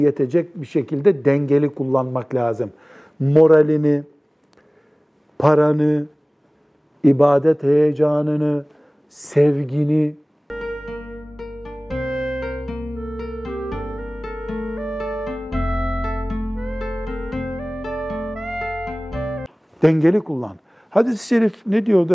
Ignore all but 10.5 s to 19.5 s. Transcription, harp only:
Already playing: A3 C4 D4 A4
10.61 A#4
10.87 A#3
11.39 A#4
11.65 D4
11.90 C4
12.42 A#4
12.68 A#3
13.19 A#4
13.45 C4
13.71 D4
14.24 A4
14.48 A3
15.00 A4
15.26 C4
15.52 C4
16.04 A4
16.30 A3
16.81 A4
17.07 C4
17.32 C4
17.84 A4
18.10 A3
18.61 A4
18.87 C4
19.13 C4

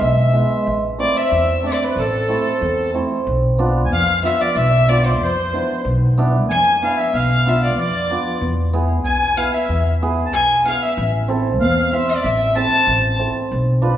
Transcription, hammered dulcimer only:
Already playing: G#3
0.33 G#3 B3 E4
0.98 A3 C4 E4
1.62 A3 C4 D4
2.29 A3 C4 E4
2.94 A3 C4 E4
3.58 B3 D4 F4
4.23 B3 D4 F4
4.88 B3 D4 F4
5.53 B3 D4 E4
6.18 B3 D4 E4
6.83 B3 D4 E4
7.46 B3 D4 F4
8.10 B3 D4 F4
8.73 B3 E4 G#4
9.37 B3 E4 B4
10.02 B3 E4 G#4
10.65 B3 E4 G#4
11.28 C4 E4 A4
11.92 C4 E4 C5
12.56 C4 E4 A4
13.19 C4 E4 A4
13.82 D4 F4 B4

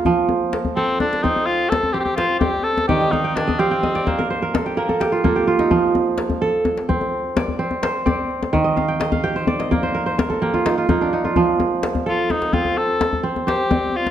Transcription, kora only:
Already playing: A#3 F4 A#4
0.06 F3
0.77 A4
1.24 C4
1.94 C4
2.18 C5
2.41 C4 D5
2.89 D#3 D5
3.01 D#5
3.13 F5
3.24 G5
3.36 D5
3.47 D#5
3.59 G4 F5
3.71 G5
3.83 D#5
3.95 D5
4.07 A#3 C5
4.18 A#4
4.30 C5
4.42 A#4
4.54 A4
4.66 G4
4.77 A#3 A#4
4.89 A4
5.00 G4
5.12 F4
5.24 A#3 A4
5.36 G4
5.47 F4
5.59 D#4
5.71 F3
6.42 A4
6.89 C4
7.36 D5
7.59 C4
7.83 C5
8.06 C4 D5
8.53 D#3
8.64 D#5
8.76 F5
8.88 G5
9.00 D#5
9.12 F5
9.23 G4 G5
9.36 C5
9.47 D5
9.59 D#5
9.71 A#3 D5
9.83 C5
9.95 A#4
10.06 C5
10.18 A#4
10.30 A4
10.42 A#3 G4
10.54 F4
10.66 D#4
10.78 F4
10.89 A#3 D#4
11.01 D4
11.13 D#4
11.25 F4
11.36 F3
12.06 A4
12.53 C4
13.23 C4
13.47 C5
13.70 C4 D5

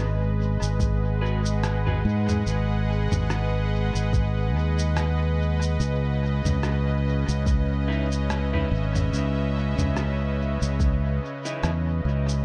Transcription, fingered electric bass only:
Already playing: G#1
0.62 G#1
2.05 G#2
2.47 G#1
3.12 G#1
3.95 G#1
4.55 D#2
5.80 C#2
6.45 C#2
7.28 C#2
8.71 G#1
9.13 C#2
9.78 C#2
10.62 C#2
11.63 E2
12.05 C#2

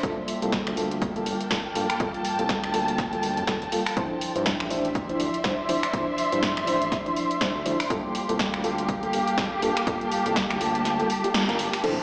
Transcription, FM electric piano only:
0.03 G3 A#3 F4 A4
0.42 G3 A#3 F4 A4
0.77 G3 A#3 F4 A4
1.16 G3 A#3 F4 A4
1.50 G3 A#3 F4 A4
1.75 G3 A#3 F4 A4
2.00 G3 A#3 F4 A4
2.39 G3 A#3 F4 A4
2.73 G3 A#3 F4 A4
3.12 G3 A#3 F4 A4
3.47 G3 A#3 F4 A4
3.72 G3 A#3 F4 A4
3.96 F3 D4 E4 C5
4.35 F3 D4 E4 C5
4.70 F3 D4 E4 C5
5.09 F3 D4 E4 C5
5.44 F3 D4 E4 C5
5.68 F3 D4 E4 C5
5.93 F3 D4 E4 C5
6.32 F3 D4 E4 C5
6.67 F3 D4 E4 C5
7.06 F3 D4 E4 C5
7.41 F3 D4 E4 C5
7.65 F3 D4 E4 C5
7.90 G3 A#3 F4 A4
8.29 G3 A#3 F4 A4
8.64 G3 A#3 F4 A4
9.03 G3 A#3 F4 A4
9.37 G3 A#3 F4 A4
9.62 G3 A#3 F4 A4
9.87 G3 A#3 F4 A4
10.26 G3 A#3 F4 A4
10.60 G3 A#3 F4 A4
10.99 G3 A#3 F4 A4
11.24 G3 A#3 F4 G4
11.48 G3 A#3 F4 A#4
11.83 F3 D4 E4 C5

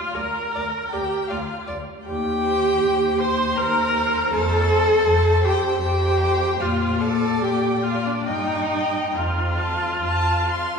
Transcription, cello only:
0.16 D2
0.56 D2
0.95 D2
1.32 D2
1.69 D2
2.07 D#2
2.84 D#2
3.58 D#2
4.32 F2
5.06 F2
5.81 F2
6.61 A#2
7.40 A#2
8.26 G2
9.14 F2
10.04 F2

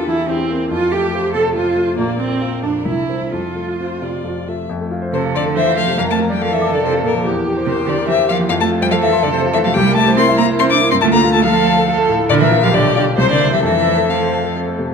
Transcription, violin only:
Already playing: A4
0.29 G4
0.70 A4
1.12 C5
1.55 C5
1.97 D5
2.41 A#4
3.33 A4
3.78 C5
4.02 D5
4.48 E5
5.14 C5
5.36 D5
5.56 E5
5.77 F5
5.98 F5
6.10 A5
6.33 G5
6.42 F5
6.53 E5
6.75 D5
6.84 C5
7.05 A#4
7.67 C5
7.89 D5
8.08 E5
8.29 F5
8.49 F5
8.61 A5
8.82 G5
8.91 F5
9.02 E5
9.23 D5
9.33 C5
9.53 E5
9.65 F5
9.74 G5
9.96 A5
10.17 C6
10.38 A#5
10.59 C6
10.70 D6
10.91 C6
11.01 A5
11.12 A#5
11.33 A5
11.44 F5
12.29 D5
12.41 E5
12.63 F5
12.74 D5
12.96 D5
13.19 C5
13.31 D5
13.53 E5
13.64 E5
14.10 F5

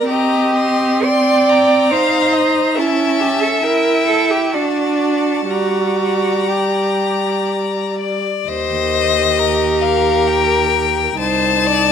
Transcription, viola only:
0.09 C4
1.91 D#4
2.78 C#4
3.64 E4
4.55 D4
5.48 G3
8.48 G4
11.19 D#4

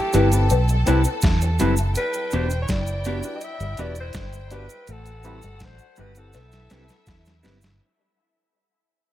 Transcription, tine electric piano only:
0.13 C4 E4 G4 B4
0.33 C4 E4 G4 B4
0.86 C4 E4 G4 B4
1.42 G4 B4
1.60 C4 E4 G4 B4
2.33 D4 F#4 G4 B4
3.06 D4 F#4 G4 B4
3.25 D4 F#4 G4 B4
3.78 D4 F#4 G4 B4
4.51 D4 F#4 G4 B4
5.24 C4 E4 G4 B4
5.98 C4 E4 G4 B4
6.17 C4 E4 G4 B4
6.71 C4 E4 G4 B4
7.26 G4 B4
7.44 C4 E4 G4 B4

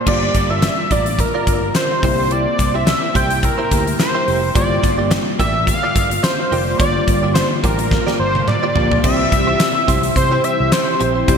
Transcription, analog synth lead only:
0.08 D5
0.50 E5
0.92 D5
1.20 A#4
1.76 C5
2.32 D5
2.75 E5
3.16 G5
3.44 A#4
4.00 C5
4.56 D5
5.39 E5
5.66 F5
6.23 C5
6.78 D5
7.34 C5
7.63 A#4
8.20 C5
8.48 D5
9.04 E5
10.17 C5
10.44 E5
10.72 C5
11.28 C5

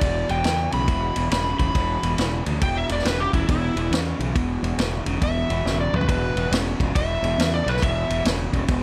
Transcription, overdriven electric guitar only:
0.01 E2 B2
0.30 E2 B2
0.45 E2 C#3
0.73 E2 C#3
0.88 E2 B2
1.16 E2 B2
1.31 E2 C#3
1.60 E2 C#3
1.75 E2 B2
2.03 E2 B2
2.19 E2 C#3
2.46 E2 C#3
2.62 E2 B2
2.90 E2 B2
3.05 E2 C#3
3.34 E2 C#3
3.49 E2 B2
3.77 E2 B2
3.92 E2 C#3
4.21 E2 C#3
4.36 E2 B2
4.64 E2 B2
4.79 E2 C#3
5.07 E2 C#3
5.22 E2 B2
5.50 E2 B2
5.65 E2 C#3
5.93 E2 C#3
6.09 E2 B2
6.37 E2 B2
6.52 E2 C#3
6.80 E2 C#3
6.95 E2 B2
7.23 E2 B2
7.39 E2 C#3
7.66 E2 C#3
7.82 E2 B2
8.10 E2 B2
8.25 E2 C#3
8.52 E2 C#3
8.68 E2 B2

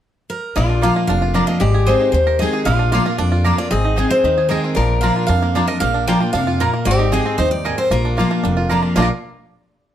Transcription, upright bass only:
0.56 A#1
1.08 F1
1.61 G#1
2.13 D#2
2.66 A#1
3.19 F2
3.71 G#1
4.24 D#2
4.77 A#1
5.29 F2
5.82 A#1
6.34 F2
6.86 G#1
7.38 D#2
7.91 A#1
8.43 F1
8.96 A#1

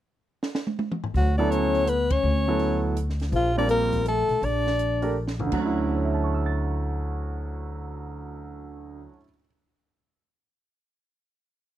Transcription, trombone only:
1.16 F#3
1.37 D4
1.51 C#4
1.87 B3
2.11 C#4
3.32 F3
3.56 D4
3.69 A#3
4.05 A3
4.43 D4

